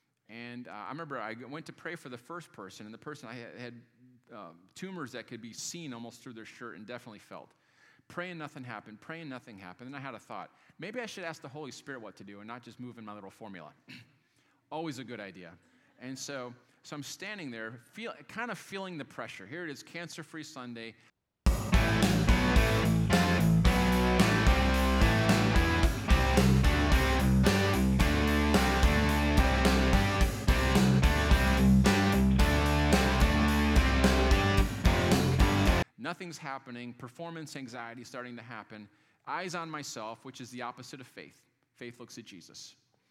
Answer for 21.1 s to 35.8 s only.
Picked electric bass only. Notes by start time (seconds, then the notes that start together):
21.74 A1
22.02 A1
22.29 B1
22.56 A1
22.82 A1
23.10 F2
23.38 A1
23.65 B1
24.20 A1
24.47 C2
25.02 A1
25.56 E2
26.11 C2
26.38 C2
26.65 D2
26.92 C2
27.19 C2
27.47 G2
27.74 C2
28.01 D2
28.56 C2
28.84 D2
29.38 C2
29.94 G2
30.49 C2
30.77 C2
31.04 D2
31.32 C2
31.59 C2
31.87 G2
32.14 C2
32.41 D2
32.95 C2
33.22 D2
33.77 C2
34.32 G2
34.86 F1
35.14 F1
35.41 G1
35.68 F1